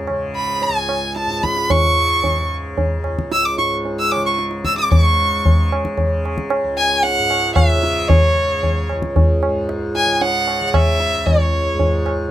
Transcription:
Already playing: tanpura C#2 G#2 C#3
0.07 tanpura C#3, tabla na
0.36 violin B5
0.62 violin G#5, tabla tin
0.68 tanpura C#2
0.89 tabla na
1.16 violin A5, tabla te
1.26 tanpura G#2
1.31 tabla te
1.43 violin B5, tabla ke
1.57 tabla te
1.70 violin C#6, tabla tin, tabla ge
1.84 tanpura C#3
2.24 tabla tin, tabla ge
2.41 tanpura C#3
2.78 tabla tin, tabla ge
2.99 tanpura C#2
3.04 tabla na
3.19 tabla ke
3.32 violin E6, tabla te
3.45 violin D6
3.57 tanpura G#2, violin C#6, tabla te
3.85 tabla tin
3.99 violin E6
4.12 violin D6, tabla na
4.16 tanpura C#3
4.26 violin C#6
4.39 tabla te
4.51 tabla te
4.65 violin E6, tabla ke
4.74 tanpura C#3
4.78 violin D6, tabla te
4.91 tanpura G#2, violin C#6, tabla tin, tabla ge
5.46 tabla tin, tabla ge
5.50 tanpura C#3
5.72 tabla na
5.85 tabla ke
5.97 tabla tin, tabla ge
6.06 tanpura C#3
6.25 tabla na
6.38 tabla ke
6.50 tabla na
6.64 tanpura C#2
6.78 violin G#5
7.03 violin F#5, tabla tin
7.19 tanpura G#2
7.30 tabla na
7.55 violin E5, tabla na, tabla ge
7.75 tanpura C#3
7.83 tabla te
8.08 violin C#5, tabla tin, tabla ge
8.34 tanpura C#3
8.63 tabla tin, tabla ge
8.89 tanpura C#2, tabla na
9.02 tabla ke
9.16 tabla tin, tabla ge
9.43 tabla na
9.48 tanpura G#2
9.69 tabla te
9.95 violin G#5, tabla te
10.06 tanpura C#3
10.15 violin G#5
10.21 violin F#5, tabla tin
10.47 tabla na
10.61 tanpura C#3
10.67 violin F#5
10.74 violin E5, tabla na, tabla ge
11.00 tabla te
11.16 tanpura C#2
11.26 violin C#5, tabla tin, tabla ge
11.75 tanpura G#2
11.79 tabla tin, tabla ge
12.06 tabla na
12.28 tanpura C#3

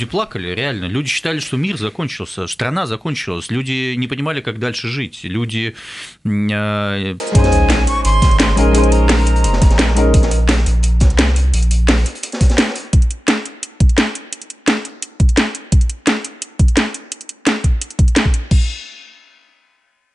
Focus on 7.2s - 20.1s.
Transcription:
Already playing: grand piano G#3 D#4 F4 A#4 C5
7.27 shaker
7.32 sub bass A#1, grand piano G#3 C#4, flute G#5, kick, closed hi-hat, sub drop
7.36 grand piano D#4 C5
7.44 snare, closed hi-hat
7.52 closed hi-hat
7.69 snare, closed hi-hat
7.78 snare
7.87 flute C#6, closed hi-hat
8.05 sub bass G#1, flute C6, closed hi-hat
8.22 kick, snare, closed hi-hat
8.31 closed hi-hat
8.39 flute C6, snare, closed hi-hat
8.48 snare
8.55 sub bass A#1, grand piano G#3 C#4 D#4 A#4, flute G#5, closed hi-hat
8.71 grand piano G#3 C#4, closed hi-hat
8.75 grand piano D#4 C5
8.84 closed hi-hat
8.92 flute A#5, closed hi-hat
9.09 snare, closed hi-hat, open hi-hat
9.27 closed hi-hat
9.36 closed hi-hat
9.44 sub bass F1, closed hi-hat
9.53 snare
9.61 kick, snare, closed hi-hat
9.70 sub bass A#1, snare, closed hi-hat
9.78 snare, closed hi-hat
9.88 snare
9.95 grand piano G#3 C#4 D#4 A#4, closed hi-hat
10.14 sub bass A#1, kick, closed hi-hat
10.22 snare, closed hi-hat
10.31 closed hi-hat
10.49 snare, closed hi-hat
10.58 snare
10.66 sub bass A#1, closed hi-hat
10.83 closed hi-hat
11.00 sub bass C2, kick, snare, closed hi-hat
11.10 closed hi-hat
11.19 snare, closed hi-hat
11.28 snare
11.36 closed hi-hat
11.53 sub bass A#1, closed hi-hat
11.62 closed hi-hat
11.71 closed hi-hat
11.88 snare, closed hi-hat, open hi-hat
12.06 closed hi-hat
12.15 closed hi-hat
12.23 closed hi-hat
12.32 snare, closed hi-hat
12.41 kick, snare, closed hi-hat
12.50 snare, closed hi-hat
12.58 snare, closed hi-hat
12.68 snare
12.76 closed hi-hat
12.93 kick, closed hi-hat
13.02 closed hi-hat
13.11 closed hi-hat
13.28 snare, closed hi-hat
13.46 closed hi-hat
13.63 closed hi-hat
13.80 kick, closed hi-hat
13.89 closed hi-hat
13.98 snare, closed hi-hat
14.15 closed hi-hat
14.33 closed hi-hat
14.42 closed hi-hat
14.50 closed hi-hat
14.68 snare, closed hi-hat
14.85 closed hi-hat
15.02 closed hi-hat
15.20 kick, closed hi-hat
15.29 closed hi-hat
15.37 snare, closed hi-hat
15.55 closed hi-hat
15.72 kick, closed hi-hat
15.81 closed hi-hat
15.90 closed hi-hat
16.07 snare, closed hi-hat
16.25 closed hi-hat
16.42 closed hi-hat
16.59 kick, closed hi-hat
16.68 closed hi-hat
16.77 snare, closed hi-hat
16.94 closed hi-hat
17.12 closed hi-hat
17.21 closed hi-hat
17.29 closed hi-hat
17.47 snare, closed hi-hat
17.64 kick, closed hi-hat
17.82 closed hi-hat
17.90 closed hi-hat
17.99 kick, closed hi-hat
18.08 closed hi-hat
18.16 snare, closed hi-hat
18.25 kick
18.34 closed hi-hat
18.51 kick, crash

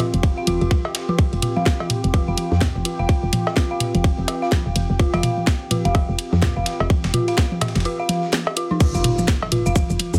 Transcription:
Already playing: ambient pad C4 F4 F5, synth texture G4
0.00 snare, ride
0.14 fm bass F1, closed hi-hat, high tom
0.23 kick, ride
0.37 synth bell F5
0.47 fm bass D#1, synth bell F4, closed hi-hat, high tom, ride
0.61 fm bass F1, synth bell F4, ride
0.71 synth bell F4, kick, high tom, ride
0.85 cowbell
0.95 snare, closed hi-hat, ride
1.09 synth bell F4, high tom
1.18 kick, high tom, ride
1.27 ambient pad G5
1.33 fm bass F1, ride
1.42 synth bell F4, closed hi-hat, mid tom, ride
1.56 synth bell F5, high tom
1.66 kick, snare, ride
1.80 high tom, cowbell
1.90 closed hi-hat, mid tom, ride
2.04 fm bass F1, closed hi-hat
2.14 synth bell F4, kick, high tom, ride
2.28 fm bass F1, synth bell F5
2.38 closed hi-hat, high tom, ride
2.52 fm bass F2, snare
2.61 kick, snare, mid tom, ride, cowbell
2.75 fm bass F1, high tom
2.85 synth bell F4, closed hi-hat, ride
2.99 fm bass F1, synth bell F5, high tom
3.09 kick, ride
3.23 fm bass F1
3.33 closed hi-hat, mid tom, high tom, ride
3.47 snare, cowbell
3.57 synth bell F4, kick, snare, high tom, ride
3.71 synth bell F5
3.80 snare, closed hi-hat, mid tom, ride
3.94 fm bass F1, closed hi-hat, high tom
4.04 kick, ride
4.18 fm bass F1, high tom
4.28 synth bell F4, snare, closed hi-hat, ride, cowbell
4.42 synth bell F5, snare
4.52 kick, snare, high tom, ride
4.66 fm bass D#1
4.76 fm bass F1, closed hi-hat, high tom, ride
4.90 fm bass F1
4.99 synth bell F4, kick, ride
5.14 fm bass F1, synth bell F5, high tom, ride, cowbell
5.23 closed hi-hat, mid tom, ride
5.37 high tom
5.47 kick, snare, ride
5.71 synth bell F4, closed hi-hat, mid tom, high tom, ride
5.85 fm bass F1, synth bell F5, closed hi-hat
5.95 kick, high tom, ride, cowbell
6.09 fm bass F1
6.18 closed hi-hat, ride
6.33 fm bass F2, snare, high tom
6.42 synth bell F4, kick, snare, mid tom, ride
6.56 fm bass F1, synth bell F5, high tom
6.66 snare, closed hi-hat, ride
6.80 fm bass F1, cowbell
6.90 kick, high tom, ride
7.04 fm bass F1, snare, ride
7.14 synth bell F4, closed hi-hat, mid tom, high tom
7.28 synth bell F5, ride
7.38 kick, snare, closed hi-hat, ride
7.52 high tom
7.61 snare, closed hi-hat, mid tom, ride, cowbell
7.68 snare, ride
7.75 fm bass F1, snare, closed hi-hat, high tom, ride
7.80 snare, ride
7.85 synth bell F4, ride
8.00 synth bell F5
8.09 snare, closed hi-hat, high tom, ride
8.23 snare
8.33 snare, high tom, ride
8.47 cowbell
8.56 synth bell F4, closed hi-hat, ride
8.71 synth bell D#4, high tom
8.80 synth bell F4, kick, crash, ride, impact, shaker
8.94 fm bass F1, synth bell F5, ride, shaker
9.04 closed hi-hat, mid tom, ride
9.18 high tom, shaker
9.28 kick, snare, ride, shaker
9.42 high tom, cowbell
9.52 synth bell F4, closed hi-hat, mid tom, ride
9.66 fm bass F1, synth bell F5, shaker
9.76 kick, high tom, ride, shaker
9.90 fm bass F1, shaker
9.99 closed hi-hat, high tom, ride
10.14 fm bass F2, snare, shaker

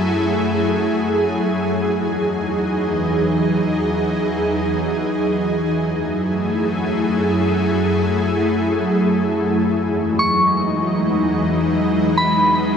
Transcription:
Already playing: ambient pad F#2 F#3 A3 E4 G#4
1.76 ambient pad E2 E3 D#4
5.72 ambient pad F#2 F#3 A3 E4 G#4
9.69 ambient pad E2 E3 F#3 G#3 D#4
10.19 synth bell C#6
12.18 synth bell B5

